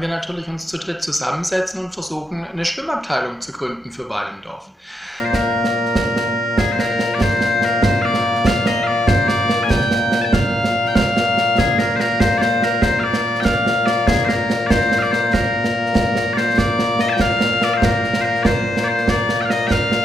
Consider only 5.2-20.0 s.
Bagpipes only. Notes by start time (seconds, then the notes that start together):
Already playing: A#2 A#3
5.24 C5
5.35 A#4
6.58 G#4
6.72 C5
6.80 A#4
7.14 D5
7.22 C5
7.64 A#4
7.83 C5
8.02 D5 F5
8.47 F5
8.67 D#5
8.83 D5 F5
9.08 C5
9.28 D5
9.63 G#5
9.70 G5
10.22 G5 A5
10.33 F5
10.88 G5
10.95 F5
11.59 G#4
11.79 A#4
11.96 C5
12.00 A#4
12.20 C5
12.38 C5 D5
12.63 A#4
12.82 C5
13.00 D5 F5
13.40 G5
13.45 F5
13.86 D5
14.07 G#4
14.25 A#4 C5
14.66 D5
14.71 C5
14.99 D5 F5
15.12 C5
15.33 A#4
16.33 D5
16.37 C5
16.58 D5
17.01 D#5
17.09 G5 A5
17.21 F5
17.64 D5
17.74 C5 F5
17.85 A#4
18.21 A#4 C5
18.43 C5 D5
18.84 D5
18.88 C5
19.09 D5
19.41 F5 G5
19.50 D#5
19.67 G5
19.71 F5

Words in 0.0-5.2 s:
wir natürlich uns zu dritt zusammensetzen und versuchen, eine Schwimmabteilung zu gründen für Walendorf.